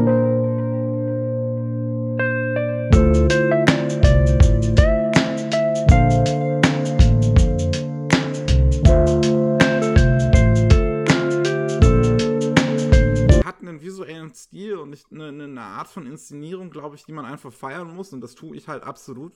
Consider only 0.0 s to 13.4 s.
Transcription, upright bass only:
0, 0, Header, 1, 2, 480
1, 0, Start_track
1, 0, Tempo, 740741
1, 1897, Time_signature, 4, 2, 24, 8
1, 8696, End_track
2, 0, Start_track
2, 0, Title_t, "Upright bass"
2, 0, Program_c, 0, 32
2, 1899, Note_on_c, 0, 38, 108
2, 2104, Note_off_c, 0, 38, 0
2, 2614, Note_on_c, 0, 36, 79
2, 2821, Note_off_c, 0, 36, 0
2, 2854, Note_on_c, 0, 33, 86
2, 3061, Note_off_c, 0, 33, 0
2, 3814, Note_on_c, 0, 34, 91
2, 4021, Note_off_c, 0, 34, 0
2, 4530, Note_on_c, 0, 33, 91
2, 4739, Note_off_c, 0, 33, 0
2, 4772, Note_on_c, 0, 41, 90
2, 4980, Note_off_c, 0, 41, 0
2, 5495, Note_on_c, 0, 36, 86
2, 5616, Note_off_c, 0, 36, 0
2, 5735, Note_on_c, 0, 38, 100
2, 5942, Note_off_c, 0, 38, 0
2, 6454, Note_on_c, 0, 36, 77
2, 6661, Note_off_c, 0, 36, 0
2, 6696, Note_on_c, 0, 33, 86
2, 6902, Note_off_c, 0, 33, 0
2, 7659, Note_on_c, 0, 34, 100
2, 7864, Note_off_c, 0, 34, 0
2, 8373, Note_on_c, 0, 33, 77
2, 8615, Note_off_c, 0, 33, 0
2, 8615, Note_on_c, 0, 38, 92
2, 8696, Note_off_c, 0, 38, 0
2, 8696, End_track
0, 0, End_of_file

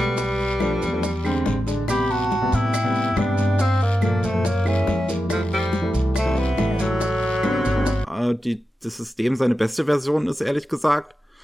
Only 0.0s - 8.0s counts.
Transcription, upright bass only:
0, 0, Header, 1, 2, 480
1, 0, Start_track
1, 0, Tempo, 427350
1, 198, Time_signature, 4, 2, 24, 8
1, 9036, End_track
2, 0, Start_track
2, 0, Title_t, "Upright bass"
2, 0, Program_c, 0, 32
2, 0, Note_on_c, 0, 35, 85
2, 848, Note_off_c, 0, 35, 0
2, 923, Note_on_c, 0, 40, 91
2, 1596, Note_off_c, 0, 40, 0
2, 1640, Note_on_c, 0, 33, 82
2, 2769, Note_off_c, 0, 33, 0
2, 2839, Note_on_c, 0, 45, 101
2, 3513, Note_off_c, 0, 45, 0
2, 3551, Note_on_c, 0, 43, 89
2, 4684, Note_off_c, 0, 43, 0
2, 4756, Note_on_c, 0, 42, 94
2, 5431, Note_off_c, 0, 42, 0
2, 5476, Note_on_c, 0, 41, 83
2, 6606, Note_off_c, 0, 41, 0
2, 6672, Note_on_c, 0, 36, 88
2, 7348, Note_off_c, 0, 36, 0
2, 7395, Note_on_c, 0, 33, 81
2, 8526, Note_off_c, 0, 33, 0
2, 8589, Note_on_c, 0, 32, 93
2, 9036, Note_off_c, 0, 32, 0
2, 9036, End_track
0, 0, End_of_file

